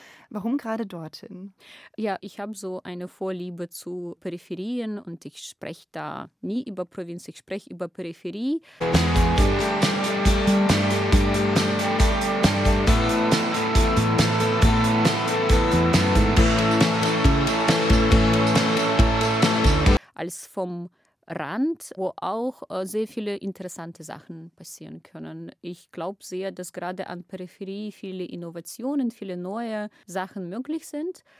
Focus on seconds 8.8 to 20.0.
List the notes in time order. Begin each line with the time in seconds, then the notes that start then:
Already playing: E2 B2 E3 G#3 B3 G#4
8.92 E2 B2 E3 G#3 B3 G#4, snare, closed hi-hat
9.14 E3 G#3 B3 G#4, kick, closed hi-hat
9.36 G2 G3 A3 D4 G4 A4 D5 G5 D6, kick, closed hi-hat
9.59 A3 D4 G4, closed hi-hat
9.81 G3 A3 D4 G4, snare, closed hi-hat, tambourine
10.03 G3 A3 D4 G4, closed hi-hat
10.25 G3 A3 D4 G4, kick, closed hi-hat
10.47 G3, closed hi-hat
10.69 G2 G3 A3 D4 G4, snare, closed hi-hat, tambourine
10.90 A3 D4 G4, closed hi-hat
11.12 G2 G3 A3 D4 G4, kick, closed hi-hat
11.34 A3 D4 G4, closed hi-hat
11.55 G3 A3 D4 G4, snare, closed hi-hat, tambourine
11.79 G3 A3 D4 G4, closed hi-hat
11.99 G3 A3 D4 G4, kick, closed hi-hat
12.21 closed hi-hat
12.43 G2 G3 A3 D4 G4, snare, closed hi-hat, tambourine
12.64 A3 D4 G4, kick, closed hi-hat
12.87 A2 E3 A3 B3 A4 E5 B5 E6, kick, closed hi-hat
13.09 closed hi-hat
13.31 E3 A3 B3 A4, snare, closed hi-hat, tambourine
13.52 A2 E3 A3 B3 A4, closed hi-hat
13.75 A2 E3 A3 B3 A4, kick, closed hi-hat
13.97 A2, closed hi-hat
14.18 A2 E3 A3 B3 A4, snare, closed hi-hat, tambourine
14.40 A3 B3 A4, closed hi-hat
14.62 A2 E3 A3 B3 A4, kick, closed hi-hat
14.84 closed hi-hat
15.05 E3 A3 B3, snare, closed hi-hat, tambourine
15.09 A4
15.28 E3 A3 B3 A4, closed hi-hat
15.32 A2
15.49 A2 E3 A3 B3 A4, kick, closed hi-hat
15.71 E2, closed hi-hat
15.93 F#2 A2 E3 A3 B3 A4, snare, closed hi-hat, tambourine
16.15 G#2 A3 B3 A4, kick, closed hi-hat
16.36 A2 E3 A3 C#4 A4 E5 C#6 E6, kick, crash
16.58 A3 C#4 A4, ride
16.71 tambourine
16.80 A2 E3 A3 C#4 A4, snare, ride, tambourine
16.94 tambourine
17.01 A3 C#4 A4, ride, tambourine
17.24 C#3, kick, ride, tambourine
17.47 A3 C#4 A4, ride, tambourine
17.60 tambourine
17.67 E3 A3 C#4 A4, snare, ride, tambourine
17.81 tambourine
17.89 A2 A3 C#4 A4, kick, ride, tambourine
18.11 A2 E3 A3 C#4 A4, kick, ride
18.33 A3 C#4 A4, ride
18.47 tambourine
18.54 A2 E3 A3 C#4 A4, snare, ride, tambourine
18.68 tambourine
18.77 A3 C#4 A4, ride, tambourine
18.99 A2, kick, ride, tambourine
19.21 A3 C#4 A4, ride, tambourine
19.42 E3 A3 C#4 A4, snare, ride, tambourine
19.55 tambourine
19.64 D2 A3 C#4 A4, kick, ride, tambourine
19.86 G2 D3 G3 B3 D4 G4 A4 G5 B5 D6, kick, ride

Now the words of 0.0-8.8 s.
Warum gerade dorthin? Ja, ich habe so eine Vorliebe zu Peripherien und ich spreche da nie über Provinz, ich spreche über Peripherie